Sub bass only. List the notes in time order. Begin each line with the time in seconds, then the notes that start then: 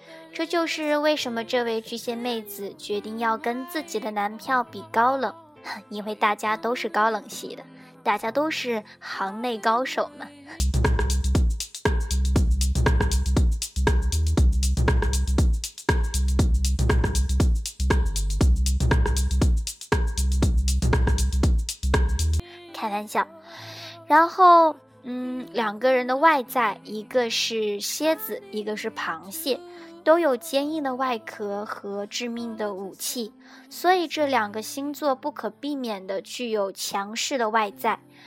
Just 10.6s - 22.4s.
10.74 C2
11.24 C2
12.11 C2
12.75 C2
13.26 C2
13.76 C2
14.12 D#2
14.37 C2
14.77 C2
15.27 C2
16.14 C2
16.79 C2
17.29 C2
17.79 C2
18.05 G1
18.41 C2
18.80 C2
19.31 C2
20.17 C2
20.82 C2
21.32 C2
21.83 C2
22.19 D#2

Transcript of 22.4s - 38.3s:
开玩笑。然后，嗯，两个人的外在，一个是蝎子，一个是螃蟹，都有坚硬的外壳和致命的武器，所以这两个星座不可避免的具有强势的外在，